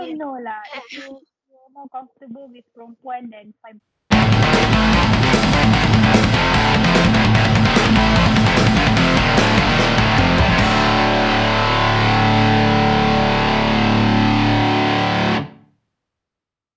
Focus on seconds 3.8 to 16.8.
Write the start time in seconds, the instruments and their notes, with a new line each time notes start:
4.12 sub bass D1, distorted electric guitar D2 A2, kick, crash
4.22 sub bass D1, distorted electric guitar D2 A2, kick
4.32 sub bass D1, distorted electric guitar D2 A2, kick, crash
4.42 sub bass D#1, distorted electric guitar D#2 A#2 D#3, kick
4.53 snare, crash
4.63 sub bass D1, distorted electric guitar D2 A2, kick
4.72 sub bass A1, distorted electric guitar A2 E3 A3, kick, crash
4.93 sub bass A#1, distorted electric guitar A#2 F3, kick, crash
5.03 sub bass D1, distorted electric guitar D2 A2, kick
5.13 sub bass D1, distorted electric guitar D2 A2, kick, crash
5.23 sub bass F1, distorted electric guitar F2 C3, kick, snare
5.33 sub bass D1, distorted electric guitar D2 A2, snare, crash
5.43 sub bass D1, distorted electric guitar D2 A2, kick
5.53 sub bass G1, distorted electric guitar G2 D3, kick, crash
5.63 sub bass D1, distorted electric guitar D2 A2, kick
5.73 sub bass G#1, distorted electric guitar G#2 D#3, kick, crash
5.84 sub bass D1, distorted electric guitar D2 A2, kick
5.93 sub bass D1, distorted electric guitar D2 A2, kick, crash
6.03 sub bass D1, distorted electric guitar D2 A2, kick
6.13 sub bass D1, distorted electric guitar D2 A2, snare, crash
6.22 sub bass D1, distorted electric guitar D2 A2, kick
6.33 sub bass F1, distorted electric guitar F2 C3 F3, kick, crash
6.53 sub bass D1, distorted electric guitar D2 A2 D3, kick, crash
6.74 sub bass D1, distorted electric guitar D2 A2, kick, crash
6.84 sub bass F1, distorted electric guitar F2 C3 F3, kick, snare
6.94 snare, crash
7.04 sub bass D1, distorted electric guitar D2 A2, kick
7.14 sub bass D1, distorted electric guitar D2 A2, kick, crash
7.25 sub bass D1, distorted electric guitar D2 A2, kick
7.34 sub bass D1, distorted electric guitar D2 A2, kick, crash
7.45 sub bass D1, distorted electric guitar D2 A2, kick
7.55 sub bass D1, distorted electric guitar D2 A2, kick, crash
7.65 sub bass D#1, distorted electric guitar D#2 A#2 D#3, kick
7.76 snare, crash
7.86 sub bass D1, distorted electric guitar D2 A2, kick
7.96 sub bass A1, distorted electric guitar A2 E3 A3, kick, crash
8.16 sub bass A#1, distorted electric guitar A#2 F3, kick, crash
8.26 sub bass D1, distorted electric guitar D2 A2, kick
8.36 sub bass D1, distorted electric guitar D2 A2, kick, snare, crash
8.46 sub bass F1, distorted electric guitar F2 C3, kick, snare
8.56 sub bass D1, distorted electric guitar D2 A2, snare, crash
8.66 sub bass D1, distorted electric guitar D2 A2, kick
8.76 sub bass G1, distorted electric guitar G2 D3, kick, crash
8.86 sub bass D1, distorted electric guitar D2 A2, kick
8.97 sub bass F1, distorted electric guitar F2 C3 F3, kick, crash
9.17 sub bass D#1, distorted electric guitar D#2 A#2 D#3, kick, crash
9.37 sub bass D1, distorted electric guitar D2 A2 D3, snare, crash
9.57 sub bass G1, distorted electric guitar G2 D3, kick, crash
9.68 sub bass D#1, distorted electric guitar D#2 A#2 D#3
9.79 snare
9.98 sub bass D1, distorted electric guitar D2 A2 D3, kick
10.18 sub bass F1, distorted electric guitar F2 C3 F3, mid tom
10.38 sub bass C2, distorted electric guitar C3 G3, floor tom
10.49 sub bass F1, distorted electric guitar F2 C3
10.58 sub bass D1, distorted electric guitar D2 A2, kick, crash
10.63 distorted electric guitar D3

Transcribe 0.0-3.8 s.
yeah. know lah if you you're more comfortable with perempuan then find